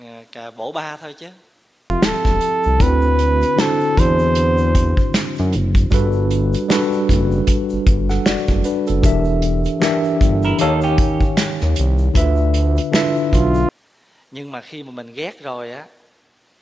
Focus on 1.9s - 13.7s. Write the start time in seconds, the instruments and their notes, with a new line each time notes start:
Already playing: tine electric piano F3 C4 G4 A4 E5, flugelhorn F4
2.02 analog synth bass E1, flugelhorn A4, finger snap, snare, closed hi-hat, shaker
2.24 analog synth bass E1, kick, snare, shaker
2.41 closed hi-hat, shaker
2.63 analog synth bass C2, shaker
2.79 analog synth bass D2, tine electric piano D3 C4 D4 E4 F4, flugelhorn B4, kick, closed hi-hat, shaker
2.88 tine electric piano F#4
3.01 shaker
3.19 closed hi-hat, shaker
3.41 closed hi-hat, shaker
3.56 tine electric piano D3 D4 E4 F#4 C5, finger snap, snare, closed hi-hat, shaker
3.61 flugelhorn A4
3.81 shaker
3.97 analog synth bass E2, flugelhorn C5, kick, closed hi-hat
4.19 shaker
4.35 closed hi-hat, shaker
4.58 shaker
4.75 kick, closed hi-hat
4.97 kick, shaker
5.14 finger snap, snare, closed hi-hat, shaker
5.36 analog synth bass F#2, snare, shaker
5.52 analog synth bass F#1, closed hi-hat, shaker
5.74 kick, closed hi-hat, shaker
5.91 analog synth bass G1, tine electric piano G3 D4 F#4 A4 B4, kick, closed hi-hat, shaker
6.12 shaker
6.30 closed hi-hat, shaker
6.53 closed hi-hat, shaker
6.69 tine electric piano G3 D4 F#4 A4 B4, finger snap, snare, closed hi-hat, shaker
6.92 shaker
7.09 analog synth bass F#1, kick, snare, closed hi-hat
7.31 shaker
7.47 kick, closed hi-hat, shaker
7.69 analog synth bass G1, shaker
7.87 analog synth bass G1, kick, closed hi-hat
8.09 tine electric piano A4 F#5, snare, shaker
8.26 analog synth bass F#1, tine electric piano F#4 D5, finger snap, snare, closed hi-hat, shaker
8.47 analog synth bass F#1, kick, snare, shaker
8.64 tine electric piano D4 B4, closed hi-hat, shaker
8.87 analog synth bass F#1, tine electric piano A4, closed hi-hat, shaker
9.02 analog synth bass E1, tine electric piano E3 D4 G4 A#4 E5, kick, closed hi-hat, shaker
9.24 shaker
9.42 closed hi-hat, shaker
9.65 closed hi-hat, shaker
9.80 tine electric piano E3 D4 G4 A#4 E5, finger snap, snare, closed hi-hat, shaker
10.04 shaker
10.21 analog synth bass G1, kick, closed hi-hat
10.43 clean electric guitar E4 A#4, shaker
10.58 analog synth bass D#2, tine electric piano D#3 D#4 G4 C#5 F5, clean electric guitar D#4 A4, closed hi-hat, shaker
10.81 clean electric guitar C#4 G4, shaker
10.98 kick, closed hi-hat
11.20 kick, shaker
11.37 finger snap, snare, closed hi-hat, shaker
11.59 analog synth bass D#2, snare, shaker
11.76 analog synth bass C2, closed hi-hat, shaker
11.98 shaker
12.14 analog synth bass D2, tine electric piano D3 D4 F4 B4 E5, kick, closed hi-hat, shaker
12.36 shaker
12.54 closed hi-hat, shaker
12.77 closed hi-hat, shaker
12.92 tine electric piano D3 D4 E4 B4 E5, finger snap, snare, closed hi-hat, shaker
13.00 tine electric piano F4
13.16 shaker
13.33 analog synth bass B1, flugelhorn F4, kick, snare, closed hi-hat
13.54 shaker